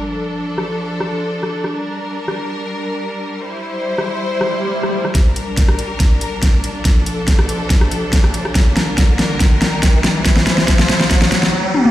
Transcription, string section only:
Already playing: D4
0.04 F3 A4
1.74 G3 A#4
3.45 E4 C5
5.15 G3 D4 A#4
6.85 F3 A4
8.55 G3 A#4
10.25 E4 C5

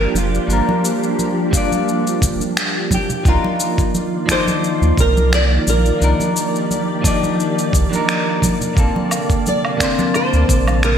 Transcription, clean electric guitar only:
Already playing: G3 D4 F4 D5
0.47 G3 D4 F4
0.53 A#4
1.51 G3 D4 F4
1.57 D5
3.23 F3 D4
3.28 D#4 A#4
4.26 F3 D4 D#4
4.31 D5
5.99 F3 D4 D#4
6.04 A#4
7.02 F3 D4
7.06 D#4 D5
7.90 F3 D4
7.94 D#4 A#4
8.73 D3 A#3 C4
8.79 A4
9.77 D3 A#3 C4
9.83 C5

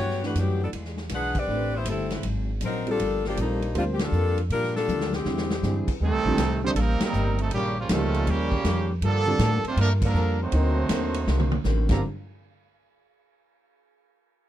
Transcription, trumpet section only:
6.04 G3 C4 D#4 A4
6.67 A3 D#4 G4 C5
6.77 A4 A#4
6.81 G3 C4 D#4
7.05 G3 C4 D#4 A#4
7.43 G3 C4 D#4 A4
7.55 A#3 C#4 G4
7.80 G3 A#3 C#4 F4
7.92 G3 C#4 F4 A4
8.30 A#3 C#4 G4
9.05 A#3 D4 A4
9.68 A3 D4 F4 C5
9.81 A3 D4 A#4
10.06 D4 A4 A#4
10.42 A3 D#4 F#4 C5
11.91 F4 A4 D5 A#5

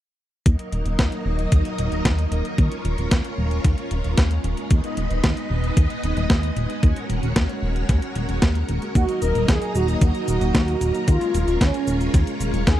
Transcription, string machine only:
0.45 F#3 A#3 D#4 A#4 D#5
2.58 G#3 C#4 F4 C#5
4.70 B3 D#4 B4 D#5
6.83 C#4 F#4 A#4 C#5
8.95 F#3 A#3 D#4 D#5
11.08 G#3 C#4 F4 C#5

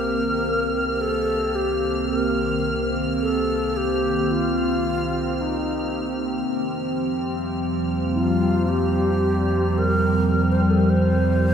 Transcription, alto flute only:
Already playing: A#4
1.01 A4
1.55 G4
2.10 A#4
3.22 A4
3.77 G4
4.31 F4
5.41 D#4
8.14 F4
8.68 G4
9.78 A#4
10.52 C5
10.62 A#4
10.70 A4
10.80 A#4
10.90 C5

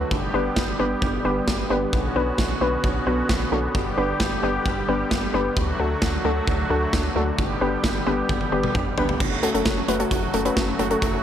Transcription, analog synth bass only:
0.11 G1
0.34 G1
0.57 G1
0.80 G1
1.02 G1
1.25 G1
1.48 G1
1.70 G1
1.93 B1
2.16 B1
2.38 B1
2.61 B1
2.84 B1
3.07 B1
3.29 B1
3.52 B1
3.75 G1
3.98 G1
4.20 G1
4.43 G1
4.66 G1
4.88 G1
5.11 G1
5.34 G1
5.57 D2
5.79 D2
6.02 D2
6.25 D2
6.48 D2
6.70 D2
6.93 D2
7.16 D2
7.38 G1
7.61 G1
7.84 G1
8.07 G1
8.29 G1
8.52 G1
8.75 G1
8.98 G1
9.20 F#1
9.54 F#1
9.66 F#1
9.89 F#1
10.11 F#1
10.34 F#1
10.57 F#1
10.79 F#1
11.02 F#1

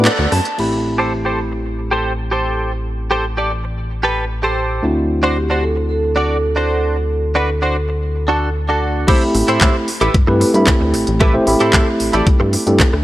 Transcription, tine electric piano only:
0.58 A3 C4 E4 G4 B5
4.83 A3 C4 D4 E4 F#4
9.07 A3 C4 E4 G4 B5
10.27 A3 C4 E4 G4 B4
10.54 A3 C4 E4 G4 B5
11.34 A3 C4 E4 G4 C5
11.46 A3 C4 E4 G4 B5
12.66 A3 C4 E4 G4 A4

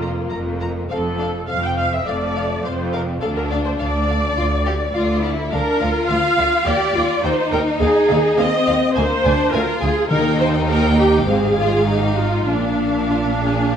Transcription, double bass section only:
Already playing: F1
0.32 F1
0.90 F1
1.48 F1
2.07 F1
2.65 F1
3.22 D2
3.80 D2
4.37 D2
4.95 D2
5.52 D2
5.82 D2
6.10 D2
6.39 D2
6.66 D#2
6.95 D#2
7.23 D#2
7.53 D#2
7.81 D#2
8.09 D#2
8.38 D#2
8.68 D#2
8.96 D2
9.25 D2
9.53 D2
9.82 D2
10.11 D#2
11.27 G#1
12.47 A#1

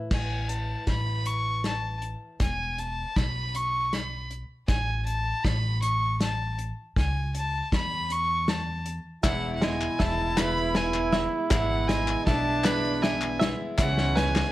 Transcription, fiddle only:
0.11 G#5
0.49 A5
0.89 B5
1.27 C#6
1.66 A5
2.42 G#5
2.79 A5
3.16 B5
3.55 C#6
3.93 B5
4.68 G#5
5.06 A5
5.44 B5
5.82 C#6
6.21 A5
6.97 G#5
7.36 A5
7.74 B5
8.12 C#6
8.49 A5
9.25 F#5
9.55 F#5
9.63 G#5
10.01 A5
10.38 B5
10.76 G#5
11.51 F#5
11.88 G#5
12.26 A5
12.65 B5
13.02 G#5
13.80 F#5
14.17 G#5

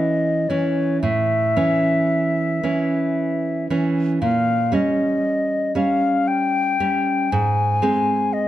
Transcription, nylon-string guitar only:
Already playing: E3 C#4
0.50 E3 C#4
1.03 A2
1.56 E3 C#4
2.63 E3 C#4
3.70 E3 C#4
4.22 A#2
4.72 G3 C#4
5.75 G3 C#4
6.80 G3 C#4
7.32 G#2
7.82 G#3 C4

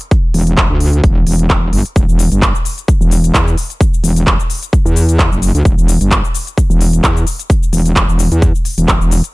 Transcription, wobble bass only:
0.34 E1
0.70 D2
1.04 E1
1.27 E1
1.73 G1
1.96 E1
2.09 E1
2.32 G1
3.01 E1
3.34 E2
4.04 E1
4.85 E2
5.32 F#1
5.55 D2
5.65 E1
5.78 E1
6.01 G1
6.70 E1
7.04 E2
7.73 E1
8.09 E1
8.32 E2
8.78 E1
9.01 E1

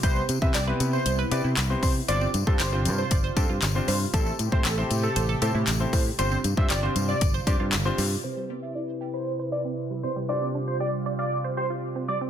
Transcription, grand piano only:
0.03 B3 C4 E4 G4 B4
0.42 B3 C4 E4 G4 B4
0.67 B3 C4 E4 G4 B4
1.31 B3 C4 E4 G4 B4
1.70 B3 C4 E4 G4 C5
2.08 C4 D4 F4 G4 C5
2.47 C4 D4 F4 G4 C5
2.72 C4 D4 F4 G4 C5
3.36 C4 D4 F4 G4 C5
3.75 C4 D4 F4 G4 C5
4.13 C4 E4 G4 A4 C5
4.52 C4 E4 G4 A4 C5
4.77 C4 E4 G4 A4 C5
5.42 C4 E4 G4 A4 C5
5.80 C4 E4 G4 A4 C5
6.18 C4 D4 F4 G4 C5
6.57 C4 D4 F4 G4 C5
6.83 C4 D4 F4 G4 C5
7.47 C4 D4 F4 G4 C5
7.85 C4 D4 F4 G4 C5
8.23 C4 E4 G4 B4
10.29 D4 F4 G4 C5

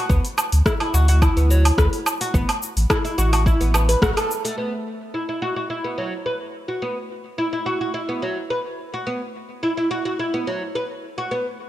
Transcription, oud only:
0.10 B3
0.66 E4
0.81 E4
0.94 F#4
1.09 F#4
1.22 E4
1.37 B3
1.50 F#3
1.78 B4
2.21 F#4
2.34 B3
2.90 E4
3.04 E4
3.18 F#4
3.33 F#4
3.46 E4
3.61 B3
3.74 B3
3.89 B4
4.02 F#4
4.17 A4
4.45 A3
4.58 B3
5.14 E4
5.29 E4
5.42 F#4
5.56 F#4
5.70 E4
5.84 B3
5.98 F#3
6.26 B4
6.68 F#4
6.82 B3
7.38 E4
7.53 E4
7.66 F#4
7.81 F#4
7.94 E4
8.09 B3
8.22 F#3
8.50 B4
8.94 F#4
9.07 B3
9.63 E4
9.77 E4
9.91 F#4
10.05 F#4
10.19 E4
10.34 B3
10.47 F#3
10.75 B4
11.18 F#4
11.31 B3

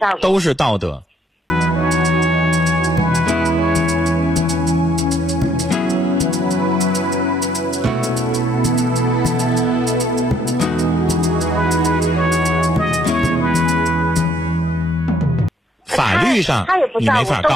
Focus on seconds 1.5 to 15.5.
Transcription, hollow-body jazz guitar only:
Already playing: E2 F#3 B3 D#4 F#4
3.25 E2 G#3 B3 C#4 E4
5.70 F#3 B3 C#4 E4 G#4
7.84 B2 A3 C#4 E4 F#4
10.59 E2 G#3 B3 D#4 F#4
13.04 E2 G#3 B3 C#4 E4

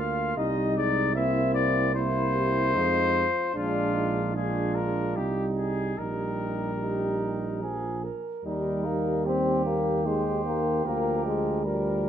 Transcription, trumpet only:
Already playing: F5
0.37 D#5
0.77 D5
1.15 E5
1.54 D5
1.95 C5
3.55 F4
4.35 G#4
4.75 A#4
5.16 G4
5.57 G#4
5.98 A#4
8.45 A#4
9.26 G4
10.05 C5
10.85 A#4
11.65 A#4

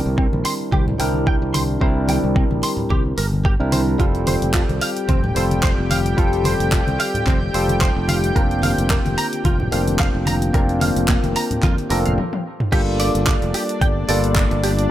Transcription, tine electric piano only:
Already playing: G3 C4 D4 E4 A#4
0.99 G3 C4 D4 E4 A#4
1.80 G3 C4 D4 E4 A#4
3.59 G3 C4 D4 E4 A#4
3.98 G3 C4 F4 A4
5.35 G3 C4 F4 A4
6.17 G3 C4 F4 A4
7.53 G3 C4 F4 A4
8.35 A#3 C4 D4 F4
9.72 A#3 C4 D4 F4
10.53 A#3 C4 D4 F4
11.90 A#3 C4 D4 F4 A4
12.72 G3 A#3 D4 F4 A4
14.08 G3 A#3 D4 F4 A4

